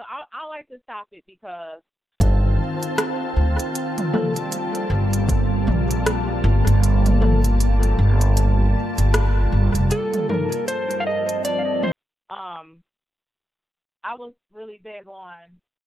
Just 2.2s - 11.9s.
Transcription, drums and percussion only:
2.21 kick, closed hi-hat
2.83 closed hi-hat
2.98 cross-stick, closed hi-hat
3.59 closed hi-hat
3.75 closed hi-hat
3.98 closed hi-hat, mid tom
4.14 mid tom
4.36 closed hi-hat
4.52 closed hi-hat
4.75 closed hi-hat
5.13 closed hi-hat
5.29 kick, closed hi-hat
5.68 mid tom
5.91 closed hi-hat
6.06 cross-stick, closed hi-hat
6.67 closed hi-hat
6.83 closed hi-hat
7.06 closed hi-hat, mid tom
7.22 mid tom
7.44 closed hi-hat
7.60 closed hi-hat
7.83 closed hi-hat
8.21 closed hi-hat
8.37 closed hi-hat
8.98 closed hi-hat
9.14 cross-stick, closed hi-hat
9.75 closed hi-hat
9.91 closed hi-hat
10.13 closed hi-hat, mid tom
10.29 mid tom
10.52 closed hi-hat
10.68 closed hi-hat
10.91 closed hi-hat
11.29 closed hi-hat
11.45 closed hi-hat
11.83 mid tom

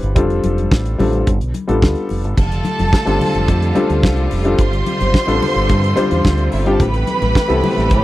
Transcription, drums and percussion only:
0.03 closed hi-hat
0.16 kick, closed hi-hat, muted conga, low conga
0.30 closed hi-hat
0.44 closed hi-hat, muted conga, high conga
0.58 closed hi-hat, high conga
0.71 kick, snare, muted conga
0.86 closed hi-hat
0.99 open hi-hat, muted conga, high conga, low conga
1.13 closed hi-hat
1.27 kick, closed hi-hat, low conga
1.41 closed hi-hat
1.54 closed hi-hat, muted conga, high conga
1.69 closed hi-hat
1.82 kick, snare
1.95 closed hi-hat
2.09 open hi-hat, muted conga
2.24 closed hi-hat
2.37 kick, crash, low conga
2.52 closed hi-hat
2.65 closed hi-hat, muted conga, high conga
2.79 closed hi-hat, high conga
2.93 kick, snare, muted conga
3.07 closed hi-hat
3.21 open hi-hat, muted conga, high conga, low conga
3.34 closed hi-hat
3.48 kick, closed hi-hat, muted conga, low conga
3.62 closed hi-hat
3.75 closed hi-hat, high conga
3.90 closed hi-hat
4.03 kick, snare, muted conga
4.16 closed hi-hat
4.31 open hi-hat, muted conga
4.45 closed hi-hat
4.58 kick, closed hi-hat, low conga
4.73 closed hi-hat
4.86 closed hi-hat, muted conga, high conga
5.01 closed hi-hat, high conga
5.14 kick, snare, muted conga
5.28 closed hi-hat
5.42 open hi-hat, muted conga, high conga, low conga
5.56 snare, closed hi-hat
5.69 kick, closed hi-hat, muted conga, low conga
5.84 closed hi-hat
5.97 closed hi-hat, muted conga, high conga
6.11 closed hi-hat
6.25 kick, snare, muted conga
6.38 closed hi-hat
6.52 open hi-hat
6.66 closed hi-hat
6.80 kick, closed hi-hat, low conga
6.94 closed hi-hat
7.07 closed hi-hat, high conga
7.22 closed hi-hat, high conga
7.35 kick, snare
7.50 closed hi-hat
7.64 open hi-hat, muted conga, high conga, low conga
7.77 snare, closed hi-hat
7.90 kick, closed hi-hat, low conga

